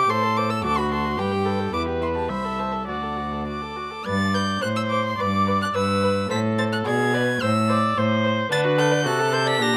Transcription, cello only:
0.09 A2
0.63 D2
1.18 G2
1.73 E2
2.30 C2
2.88 D2
4.05 G2
4.61 A2
5.18 G2
5.74 G2
6.30 A2
6.86 B2
7.42 A2
7.97 A2
8.51 D3
9.06 C3
9.60 A#2

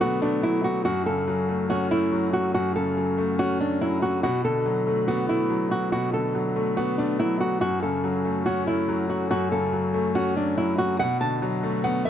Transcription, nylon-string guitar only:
0.01 F#4
0.22 D4
0.43 E4
0.64 F#4
0.85 F#4
1.06 A4
1.70 F#4
1.91 E4
2.33 F#4
2.54 F#4
2.76 A4
3.39 F#4
3.60 D4
3.81 E4
4.02 F#4
4.23 F#4
4.45 A4
5.08 F#4
5.29 E4
5.71 F#4
5.92 F#4
6.14 A4
6.77 F#4
6.98 D4
7.19 E4
7.40 F#4
7.61 F#4
7.83 A4
8.46 F#4
8.67 E4
9.10 F#4
9.31 F#4
9.52 A4
10.15 F#4
10.37 D4
10.58 E4
10.78 F#4
10.99 F#5
11.21 A5
11.84 F#5
12.05 E5

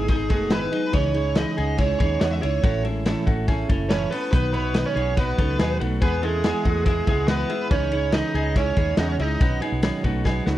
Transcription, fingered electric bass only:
Already playing: G#1
0.30 F#1
0.94 C#2
1.58 C#2
2.00 D#2
2.22 E2
2.44 C#2
2.64 A1
3.28 A1
3.70 F#1
4.33 B1
4.96 B1
5.38 C#2
5.60 D#2
5.81 B1
6.02 E2
6.65 E2
7.07 C#2
7.71 C#2
8.34 C#2
8.77 D#2
8.98 E2
9.19 C#2
9.41 B1
9.72 B1
10.04 B1
10.47 C#2

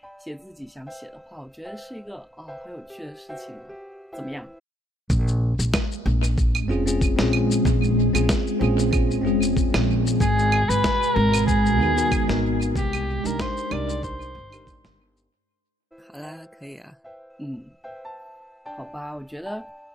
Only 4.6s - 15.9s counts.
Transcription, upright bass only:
5.10 A#1
5.59 A#1
6.06 A#1
6.69 F1
7.19 A#1
7.65 A#1
8.15 A#1
8.61 A#1
9.25 F1
9.74 A#1
10.20 G#1
10.69 G#1
11.16 G#1
11.79 D#2
12.29 G#1
12.75 C2
13.25 C2
13.71 C2
14.35 G1
14.84 G1

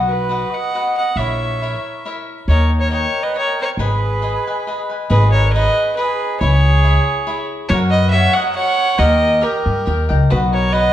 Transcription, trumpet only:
0.08 F#4
0.51 D#5
0.98 D#5
1.19 C#5
2.50 A#4
2.80 A#4
2.94 A#4
3.24 B4
3.40 A#4
3.61 A#4
3.80 G#4
5.09 G#4
5.33 A#4
5.55 B4
6.00 G#4
6.45 G#4
7.72 A#4
7.92 B4
8.14 C#5
8.35 D#5
8.56 C#5
8.99 A#4
9.42 G4
10.30 F#4
10.51 A#4
10.73 B4

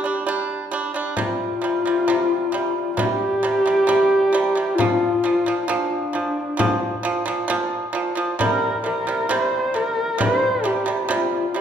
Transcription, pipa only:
0.04 G3 D4
0.27 G3 D4
0.71 G3 D4
0.94 G3 D4
1.17 C3 G3
1.62 C3 G3
1.85 C3 G3
2.08 C3 G3
2.52 C3 G3
2.97 C3 G3
3.43 C3 G3
3.66 C3 G3
3.87 C3 G3
4.33 C3 G3
4.55 C3 G3
4.78 A#2 F3
5.24 A#2 F3
5.46 A#2 F3
5.68 A#2 F3
6.13 A#2 F3
6.57 A#2 F3
7.03 A#2 F3
7.26 A#2 F3
7.48 A#2 F3
7.93 A#2 F3
8.15 A#2 F3
8.39 C3 G3
8.84 C3 G3
9.07 C3 G3
9.29 C3 G3
9.74 C3 G3
10.18 C3 G3
10.64 C3 G3
10.86 C3 G3
11.09 C3 G3
11.54 C3 G3

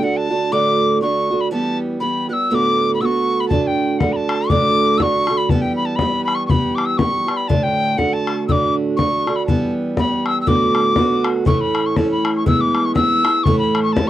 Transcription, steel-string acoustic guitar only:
0.01 D3 A3 D4 F#4
0.30 D3 A3 D4 F#4
0.52 D2 A2 D3 A3 D4 F#4
1.01 D3 A3 D4 F#4
1.30 D3 A3 D4 F#4
1.51 E3 G3 B3 G4
2.00 E3 G3 B3 G4
2.29 G3 B3 G4
2.50 D2 A2 D3 A3 B3 F#4
3.00 D3 A3 B3 F#4
3.50 D2 A2 D3 A3 D4
4.00 D3 A3 D4 F#4
4.50 D2 A2 D3 A3 D4 F#4
4.99 D3 A3 D4 F#4
5.29 D3 A3 D4 F#4
5.50 E3 G3 B3 G4
5.99 E3 G3 B3 G4
6.50 E3 G3 B3 G4
6.99 E3 G3 B3 G4
7.26 G3 B3 G4
7.49 D2 A2 D3 A3 D4
7.97 D3 A3 D4 F#4
8.49 D2 A2 D3 A3 D4 F#4
8.98 D3 A3 D4 F#4
9.26 D3 A3 D4 F#4
9.48 E3 G3 B3 G4
9.97 E3 G3 B3 G4
10.46 D2 A2 D3 A3 B3 F#4
10.96 D3 A3 B3 F#4
11.46 A2 E3 A3 C#4 E4
11.97 E3 A3 C#4 E4
12.46 E3 G#3 B3 E4
12.95 E3 G#3 B3 E4
13.25 G#3 B3 E4
13.46 A2 E3 A3 C#4 E4
13.96 E3 A3 C#4 E4

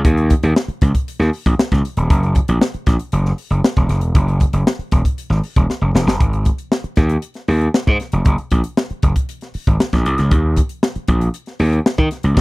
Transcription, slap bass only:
0.05 D#2
0.43 D#2
0.68 muted slap bass stroke
0.82 C#2
1.19 D#2
1.46 A#1
1.58 muted slap bass stroke
1.72 C#2
1.97 D#1
2.10 F#1
2.49 A#1
2.74 muted slap bass stroke
2.86 A#1
3.13 F#1
3.50 F#1
3.77 E1
3.89 F#1
4.02 E1
4.15 F#1
4.53 F#1
4.79 muted slap bass stroke
4.92 E1
5.30 G#1
5.56 E1
5.81 F#1
5.95 E1
6.07 F#1
6.21 G#1
6.84 muted slap bass stroke
6.97 D#2
7.48 D#2
7.87 G#2
8.13 F1
8.26 F#1
8.51 A#1
8.91 muted slap bass stroke
9.03 F#1
9.55 muted slap bass stroke
9.67 G#1
9.93 A#1
10.06 C2
10.19 C#2
10.31 D#2
10.96 muted slap bass stroke
11.08 A#1
11.60 D#2
11.98 D#3
12.24 C#2
12.37 D#2

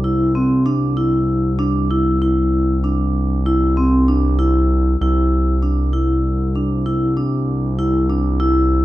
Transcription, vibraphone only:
0.04 E4
0.35 C4
0.66 D4
0.97 E4
1.59 D4
1.91 E4
2.22 E4
2.84 D4
3.46 E4
3.77 C4
4.08 D4
4.39 E4
5.02 E4
5.63 D4
5.93 E4
6.55 D4
6.86 E4
7.17 D4
7.79 E4
8.10 D4
8.40 E4

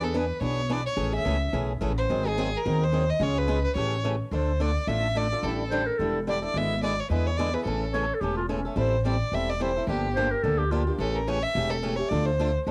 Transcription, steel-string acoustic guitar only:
0.02 B3 D4 G#4
0.14 E3 B3 D4 G#4
0.41 E3 B3 D4 G#4
0.69 E3 B3 D4 G#4
0.96 C#3 E3 A3 C#4 G#4
1.12 A3 C#4 G#4
1.25 C#3 E3 A3 C#4 G#4
1.53 C#3 E3 A3 C#4 G#4
1.81 C#3 E3 A3 C#4 G#4
2.10 D#3 F#3 C4 D#4 G#4
2.25 C4 D#4 G#4
2.38 D#3 F#3 C4 D#4 G#4
2.65 D#3 F#3 C4 D#4 G#4
2.92 D#3 F#3 C4 D#4 G#4
3.20 C#3 G#3 C#4 F4 G#4
3.36 C#4 F4 G#4
3.47 C#3 G#3 C#4 F4 G#4
3.76 C#3 E3 A3 C#4 G4
4.04 C#3 E3 A3 C#4 G4
4.32 D3 A3 D4 F4 A4
4.60 D3 A3 D4 F4 A4
4.88 D3 A3 D4 F4 A4
5.15 D3 A3 D4 F4 A4
5.32 D4 F4 A4
5.44 D3 G3 D4 E4 A4
5.71 D3 G3 D4 E4 A4
6.00 D3 G3 D4 E4 A4
6.27 D3 G3 D4 E4 A4
6.42 D4 E4 A4
6.55 D3 G#3 B3 E4 G#4
6.82 D3 G#3 B3 E4 G#4
7.10 D3 G#3 B3 E4 G#4
7.39 D3 G#3 B3 E4 G#4
7.54 B3 E4 G#4
7.66 C#3 E3 A3 C#4 A4
7.94 C#3 E3 A3 C#4 A4
8.22 C#3 E3 A3 C#4 A4
8.49 C#3 E3 A3 C#4 A4
8.65 A3 C#4 A4
8.76 E3 G3 C4 E4 A4
9.05 E3 G3 C4 E4 A4
9.33 E3 G3 C4 E4 A4
9.60 E3 G3 C4 E4 A4
9.76 C4 E4 A4
9.88 D3 F3 A#3 D4 G4
10.17 D3 F3 A#3 D4 G4
10.44 D3 F3 A#3 D4 G4
10.71 D3 F3 A#3 D4 G4
10.87 A#3 D4 G4
11.00 C#3 E3 A3 C#4 G4
11.28 C#3 E3 A3 C#4 G4
11.56 C#3 E3 A3 C#4 G4
11.82 C#3 E3 A3 C#4 G4
11.99 A3 C#4 G4
12.11 D3 A3 D4 F4 A4
12.39 D3 A3 D4 F4 A4
12.67 D3 A3 D4

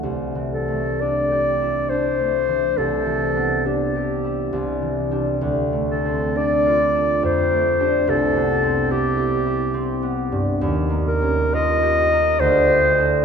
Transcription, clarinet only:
0.51 A4
1.01 D5
1.89 C5
2.78 A4
3.66 G4
5.89 A4
6.37 D5
7.24 C5
8.09 A4
8.91 G4
11.07 A#4
11.54 D#5
12.40 C5

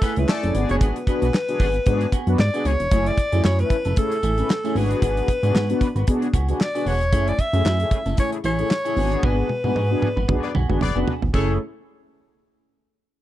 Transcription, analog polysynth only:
0.17 A3 C#4 E4 G#4
0.43 A3 C#4 E4 G#4
0.54 B3 D4 F#4 G#4
1.07 B3 D4 F#4 B4
1.48 B3 D4 F#4 G#4
1.86 B3 D4 F#4 G#4
2.27 B3 D4 F#4 B4
2.54 B3 D4 F#4 G#4
2.91 A3 C#4 E4 G#4
3.32 A3 C#4 E4 G#4
3.59 A3 C#4 E4 B4
3.97 A3 C#4 E4 G#4
4.38 A3 C#4 E4 B4
4.64 A3 C#4 E4 G#4
4.76 A3 D4 F#4 G#4
4.82 B3
5.43 B3 D4 F#4 G#4
5.69 B3 D4 F#4 B4
6.07 B3 D4 F#4 G#4
6.48 B3 D4 F#4 G#4
6.75 B3 D4 F#4 G#4
7.12 A3 C#4 E4 G#4
7.53 A3 C#4 E4 G#4
7.80 A3 C#4 E4 G#4
8.17 A3 C#4 E4 G#4
8.59 A3 C#4 E4 G#4
8.85 A3 C#4 E4 G#4
8.97 B3 D4 F#4 G#4
9.64 B3 D4 F#4 B4
9.90 B3 D4 F#4 G#4
10.28 B3 D4 F#4 G#4
10.69 B3 D4 F#4 G#4
10.95 B3 D4 F#4 B4
11.33 A3 C#4 E4 G#4

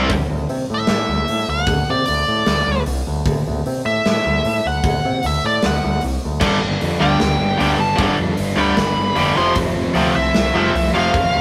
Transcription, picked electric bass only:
Already playing: C2
0.10 D2
0.30 D2
0.49 C3
0.70 A2
0.89 A2
1.09 D2
1.29 A2
1.48 D2
1.67 D2
1.90 C3
2.08 D2
2.28 A2
2.47 D2
2.67 D2
2.86 C2
3.07 D2
3.25 D2
3.48 D2
3.67 C3
3.85 A2
4.06 A2
4.26 D2
4.45 A2
4.66 D2
4.83 D2
5.05 C3
5.24 D2
5.44 A2
5.65 D2
5.84 D2
6.03 C2
6.25 D2
6.41 G1
6.63 G1
6.82 F2
7.00 D2
7.21 D2
7.40 G1
7.60 D2
7.78 G1
7.98 G1
8.19 F2
8.39 G1
8.57 D2
8.77 G1
8.96 G1
9.16 F1
9.37 F1
9.57 F1
9.76 F1
9.95 D2
10.15 C2
10.36 C2
10.55 F1
10.74 C2
10.95 F1
11.14 F1
11.35 D2

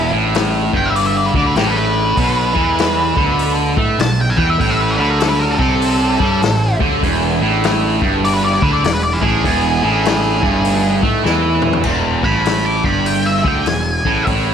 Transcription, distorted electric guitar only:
Already playing: E2
0.12 A2
0.73 G2
1.34 D3
1.57 A2
2.18 B2
2.54 E3
3.17 D3
3.77 A3
3.99 B2
4.37 E3
4.59 A2
4.97 D3
5.58 C3
6.20 G3
6.42 A2
6.80 D3
7.03 E2
7.41 A2
8.01 G2
8.62 D3
8.84 E2
9.22 A2
9.44 E2
9.83 A2
10.42 G2
11.03 A3
11.24 E3
11.84 E2
12.23 A2
12.84 G2
13.44 D3
13.67 E2
14.06 A2
14.27 A2

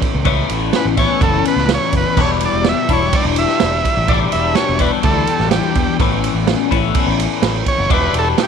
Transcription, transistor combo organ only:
0.76 B4
0.99 C#5
1.23 A4
1.48 B4
1.74 C#5
1.97 B4
2.21 C#5
2.45 D5
2.69 E5
2.93 C#5
3.15 D5
3.38 E5
4.09 D5
4.32 E5
4.55 C#5
4.81 B4
5.04 A4
5.52 G4
7.68 C#5
7.94 B4
8.19 A4
8.43 G4

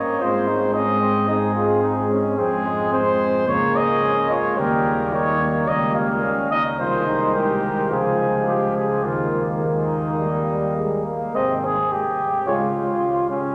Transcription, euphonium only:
0.20 G#3
0.75 G#3
1.29 G#3
2.38 G#3
2.93 G#3
3.47 G#3
4.57 G3
5.68 G3
6.79 D#3
7.91 F3
9.05 D#3
9.62 D#3
10.20 G3
10.77 G#3
11.07 A#3
11.35 C3
12.46 C#3

